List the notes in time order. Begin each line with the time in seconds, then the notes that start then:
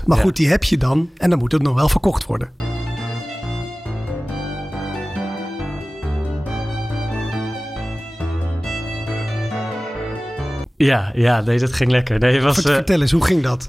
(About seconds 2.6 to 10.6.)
Already playing: A#1 F5
2.76 F4
2.86 A5
2.97 A#2 A#3 F4 A4 D5 F5
3.20 D4
3.29 E5
3.40 A#1 F5
3.63 F4
3.85 A1 F4
4.07 G1 C4
4.28 G1 D4 G5
4.72 G1 G3 E4 B4 G5
4.94 F#4 A5
5.15 G2 G3 E4 F#4 B4 G5
5.37 E4
5.59 G1 E5
5.81 G4
6.02 D2 G4
6.25 D4
6.45 A1 A3 C#4 G4 C#5 G5
6.69 G5
6.89 A1 D4 G5
7.10 A3 E4 G4 C#5 A5
7.32 A2 E4 G5
7.55 C#4
7.76 A1 E5
7.98 E4
8.20 E2 E4
8.41 C#4
8.64 A1 D4 E5
8.85 E5
9.06 A1 A3 E4 A4 B4 E5 F#5
9.28 F#4 D5
9.51 A2 A3 F#4 A4 B4 C#5 E5 F#5
9.72 D4 B4
9.95 A1 A4
10.15 F#4
10.37 C#2 F#4 D5
10.59 C#4